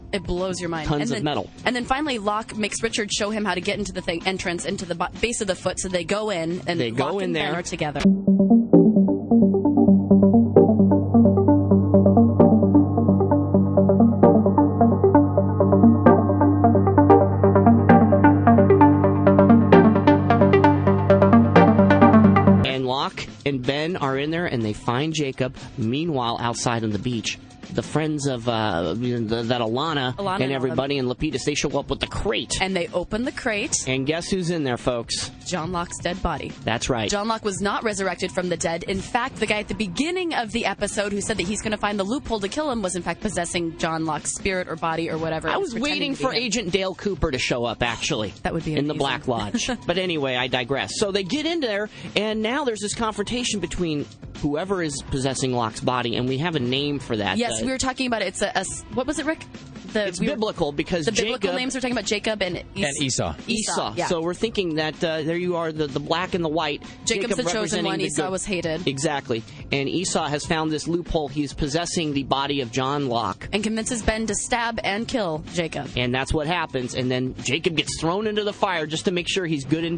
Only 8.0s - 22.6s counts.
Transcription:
X:1
M:4/4
L:1/16
Q:1/4=131
K:Gm
V:1 name="Synth stab"
z6 [B,DG] z8 [B,DG] | z6 [B,DG] z8 z | z6 [B,DG] z8 z | z6 [B,DG] z8 z |
z6 [B,DG] z8 [B,DG] | z6 [B,DG] z8 z | z6 [B,DG] z8 z | z6 [B,DG] z3 [B,DG] z4 z |]
V:2 name="Synth arpeggio sound" clef=bass
G, z G, G, B, z F, A, G, D z B, G, G D z | G, z G, G, B, z F, A, G, D z B, G, G D z | G, z G, G, B, z F, A, G, D z B, G, G D z | G, z G, G, B, z F, A, G, D z B, G, G D z |
G, z G, G, B, z F, A, G, D z B, G, G D z | G, z G, G, B, z F, A, G, D z B, G, G D z | G, z G, G, B, z F, A, G, D z B, G, G D z | G, z G, G, B, z F, A, G, D z A, G, G G, z |]
V:3 name="Synth drone" clef=bass
[G,,D,]16- | [G,,D,]16- | [G,,D,]16- | [G,,D,]16- |
[G,,D,]16- | [G,,D,]16- | [G,,D,]16- | [G,,D,]16 |]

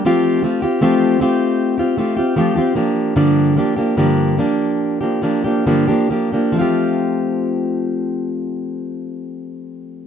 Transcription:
X:1
M:4/4
L:1/16
Q:1/4=71
K:F
V:1 name="Steel-string acoustic guitar"
[F,A,CFG]2 [A,CFG] [CFG] [F,A,CFG]2 [A,CFG]3 [CFG] [A,CFG] [CFG] [F,A,CFG] [CFG] [F,B,DG]2 | [G,,D,F,B,DG]2 [F,B,DG] [F,B,DG] [G,,D,F,B,DG]2 [F,B,DG]3 [F,B,DG] [F,B,DG] [F,B,DG] [G,,D,F,B,DG] [F,B,DG] [F,B,DG] [F,B,DG] | [F,A,CFG]16 |]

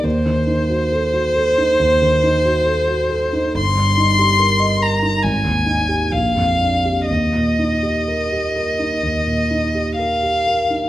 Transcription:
X:1
M:4/4
L:1/16
Q:1/4=67
K:Eb
V:1 name="Violin"
c16 | c'6 b2 a4 f4 | e12 f4 |]
V:2 name="Grand piano"
E,, E, E _G =A G A E E,, E, E G A G A E | G,,, G,, E G B e B E A,,, E,, E G B,,, F,, D G | E,, B,, E G B G B E E,, B,, E G B G B E |]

